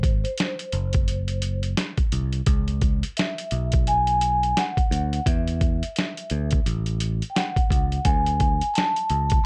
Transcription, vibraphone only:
Already playing: C5
0.24 C5
3.17 E5
3.88 G#5
4.58 F#5
5.27 E5
7.30 G5
7.36 F#5
8.05 G#5
8.74 A5

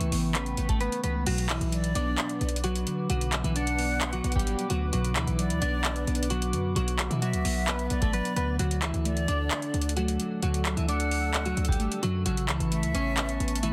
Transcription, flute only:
1.72 D5
3.56 F#5
5.39 D5
7.22 E5
7.91 D5
9.05 D5
10.88 F#5
12.72 E5

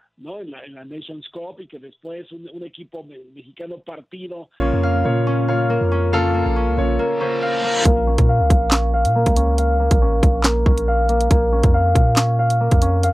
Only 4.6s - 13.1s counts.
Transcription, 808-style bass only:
Already playing: A#1
4.73 F2
5.05 A#2
5.81 F2
6.46 A#1
6.67 C#2
6.78 A#1
7.85 A#1
8.18 A#2
8.40 C#2
8.50 A#1
9.05 A#2
9.26 C#2
9.91 A1
10.23 A#1
10.66 A#1
11.31 A#1
11.64 F2
11.95 A#2
12.72 F2

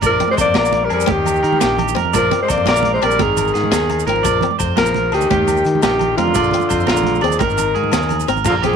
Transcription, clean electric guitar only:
0.02 D5
0.37 C5
0.54 A#4
0.90 G#4
1.07 G4
1.43 A#4
1.60 G4
1.96 A#4
2.13 D5
2.48 C5
2.67 A#4
3.03 D5
3.20 A#4
3.54 G#4
3.71 G#4
4.07 A#4
4.23 D5
4.59 C5
4.77 A#4
5.13 G#4
5.30 G4
5.83 G4
6.17 A#4
6.35 D5
6.69 C5
6.87 A#4
7.22 D5
7.39 A#4
7.75 G#4
7.93 G#4
8.29 A#4
8.46 A#4
8.62 G4

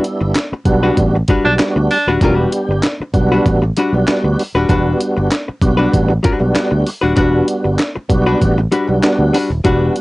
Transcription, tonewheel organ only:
Already playing: G3 B3 D4 E4
0.65 G3 B3 D4 F#4
1.44 F#3 B3 D4 F#4
1.51 G3
2.21 G3 B3 D4 G4
3.13 G3 B3 D4 F#4
3.93 G3 B3 D4 F#4
4.69 G3 B3 D4 F#4
5.62 G3 B3 D4 F#4
6.40 G3 B3 D4 F#4
7.16 F#3 B3 D4 F#4
7.23 G3
8.09 G3 B3 D4 F#4
8.88 G3 B3 D4 F#4
9.64 G3 B3 D4 F#4

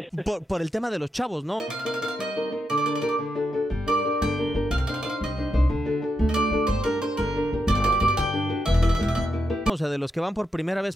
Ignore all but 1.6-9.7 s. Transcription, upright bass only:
3.71 G1
4.22 G1
4.54 G1
4.71 C2
5.21 C2
5.53 C2
5.70 D2
6.19 D2
6.51 D2
6.68 G1
7.18 G1
7.52 G1
7.67 G1
8.01 G1
8.18 G2
8.67 E1
9.01 E1
9.18 E2
9.66 A1

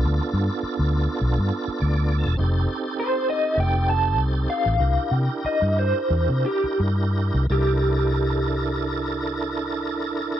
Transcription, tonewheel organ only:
Already playing: B3 D4 F4 A4
1.80 D5
2.18 A5
2.37 C4 D#4 G4 A4
4.77 D4 E4 G4 A#4
7.50 D4 E4 A4 A#4

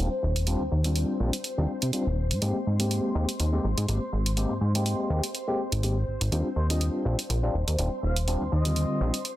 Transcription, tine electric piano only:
0.47 G3 C4 D4 F4
0.85 G3 C4 D4 F4
1.20 G3 C4 D4 F4
1.58 G3 C4 D4 F4
1.93 G3 C4 D4 F4
2.42 G#3 A#3 C4 G4
2.79 G#3 A#3 C4 G4
3.15 G#3 A#3 C4 G4
3.53 G#3 A#3 C4 G4
3.88 G#3 A#3 C4 G4
4.37 G#3 A#3 C4 G4
4.75 G#3 A#3 C4 G4
5.10 G#3 A#3 C4 G4
5.47 G#3 A#3 C4 G4
5.83 G#3 A#3 C4 G4
6.32 G3 C4 D4 F4
6.70 G3 C4 D4 F4
7.05 G3 C4 D4 F4
7.43 G3 C4 D4 F4
7.78 G3 C4 D4 F4
8.27 G3 C4 D4 F4
8.65 D3 G3 C4 F4
9.01 G3 C4 D4 F4

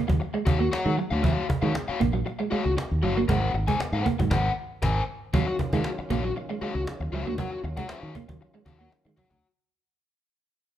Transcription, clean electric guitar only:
0.08 F#3
0.34 G#3
0.46 muted clean electric guitar stroke
0.60 A#3
0.72 muted clean electric guitar stroke
0.86 G#3
0.97 F#3
1.23 F#3
1.49 muted clean electric guitar stroke
1.62 G#3
1.74 muted clean electric guitar stroke
2.00 A#3
2.14 F#3
2.26 muted clean electric guitar stroke
2.40 G#3
2.52 G#3
2.78 muted clean electric guitar stroke
3.03 F#3
3.17 A#3
3.29 G#3
3.55 muted clean electric guitar stroke
3.68 G#3
3.80 muted clean electric guitar stroke
4.05 A#3
4.20 F#3
5.34 F#3
5.60 muted clean electric guitar stroke
5.73 G#3
5.86 muted clean electric guitar stroke
6.10 A#3
6.24 F#3
6.36 muted clean electric guitar stroke
6.50 G#3
6.62 G#3
6.88 muted clean electric guitar stroke
7.13 F#3
7.27 A#3
7.39 F#3
7.64 muted clean electric guitar stroke
7.78 G#3
7.90 muted clean electric guitar stroke
8.16 A#3
8.30 F#3
8.55 G#3
8.67 muted clean electric guitar stroke
8.81 A#3
8.93 muted clean electric guitar stroke
9.06 G#3
9.18 F#3

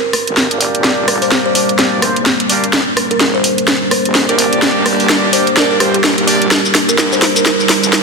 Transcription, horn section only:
0.51 A#3 D4 G4 D5
0.61 A#3 D4 G4 D5
1.55 A#3 D4 G4 D5
1.79 A#3 D4 G4 D5
2.02 A#3 C4 G4 C5
2.50 A#3 D4 G4 D5
4.29 A#3 D4 G4 D5
4.38 A#3 D4 G4 D5
5.33 A#3 D4 G4 D5
5.57 A#3 D4 G4 D5
5.80 A#3 C4 G4 C5
6.28 A#3 D4 G4 D5

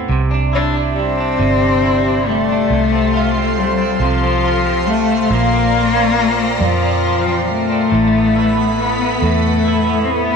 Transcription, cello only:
0.55 D4
0.99 C4
2.28 A3
3.58 G3
4.02 F3
4.87 A3
5.32 A#3
6.64 F3
7.49 A3
8.81 B3
9.23 A3
10.04 C4
10.10 B3

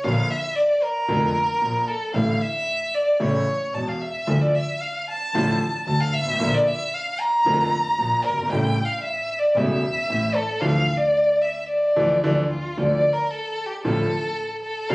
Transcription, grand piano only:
0.04 A#1 A#2 D3 F3 A#3 F4
1.08 F1 F2 D3 F3 A#3 F4
1.62 A#1 A#2
2.14 A1 A2 D3 E3 A3 E4
3.20 A1 A2 C#3 E3 A3 E4
3.74 E1 E2
4.27 D2 D3 F3 A3 F4
5.34 A1 A2 D3 F3 A3 F4
5.87 D2 D3
6.22 G1
6.27 G#1
6.34 A1
6.40 A#1 A#2 D3 F3 A#3 F4
7.46 F1 F2 D3 F3 A#3 F4
7.98 A#1 A#2
8.32 F#1
8.38 G1
8.45 G#1
8.52 A1 A2 C#3 G3 A3 E4
9.57 E1 E2 C#3 G3 A3 E4
10.10 A1 A2
10.61 D3 E3 F3
11.96 D3 E3 F3
12.24 D3 E3 F3
12.77 D2 D3 F3 A3 F4
13.84 A1 A2 D3 F3 A3 F4
14.90 C#2 C#3 E3 A3 E4

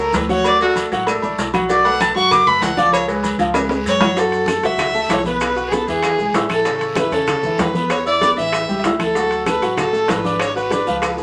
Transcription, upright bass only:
Already playing: C#2
0.13 D2
0.92 A1
1.23 A1
1.38 B1
2.16 F#2
2.62 C#2
3.38 C#2
3.85 F#2
4.63 C#2
5.10 B1
5.87 E2
6.18 B1
6.34 A1
7.11 E2
7.59 E2
8.37 A1
8.69 C#2
8.84 D2
9.62 A1
10.09 G#1
10.87 C#2
11.17 F2

